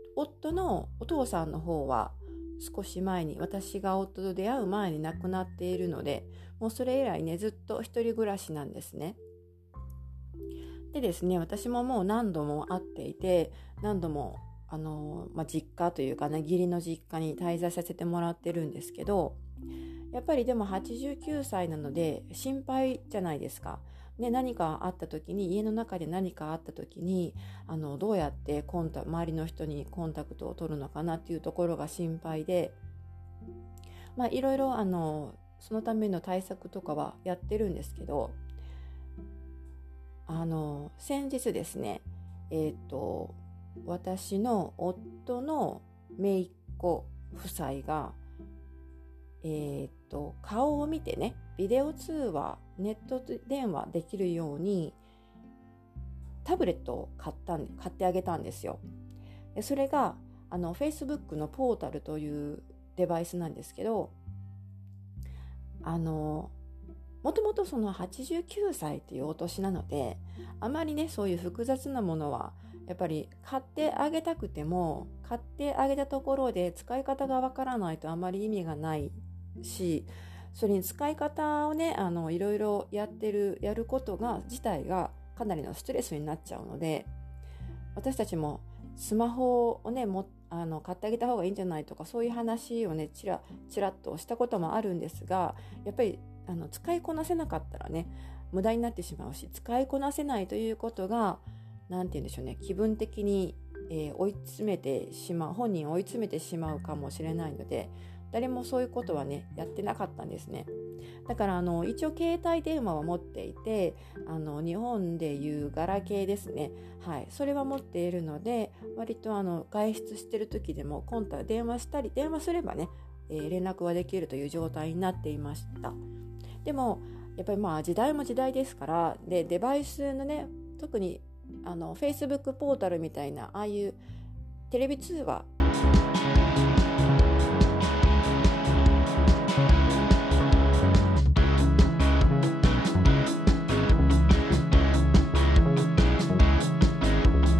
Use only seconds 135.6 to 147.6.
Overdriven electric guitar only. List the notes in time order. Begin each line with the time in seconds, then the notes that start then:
Already playing: C#3 E3 G#3 C#4 E4
136.14 C#3 E3 G#3 C#4 E4
136.35 C#3 E3 G#3 C#4 E4
137.80 C#3 E3 G#3 C#4 E4
138.03 C#3 E3 G#3 C#4 E4
139.48 E3 G#3 C#4 E4
139.53 C#3
139.69 C#3 E3 G#3 C#4 E4
141.36 C#3 E3 G#3
141.60 C#3 E3
141.81 C#3 E3
142.00 C#3 E3 G#3
142.21 C#3 E3
142.43 C#3 E3
142.65 C#3 E3 G#3
142.86 C#3 E3
143.05 C#3 E3 G#3
143.27 C#3 E3
143.48 C#3 E3
143.69 C#3 E3 G#3
143.90 C#3 E3
144.10 C#3 E3
144.29 C#3 E3 G#3
144.52 C#3 E3
144.72 C#3 E3 G#3
144.93 C#3 E3
145.16 C#3 E3
145.35 C#3 E3 G#3
145.56 C#3 E3
145.77 C#3 E3
145.98 C#3 E3 G#3
146.18 C#3 E3
146.40 C#3 E3 G#3
146.60 C#3 E3
146.81 C#3 E3
147.02 C#3 E3 G#3
147.23 C#3 E3
147.43 C#3 E3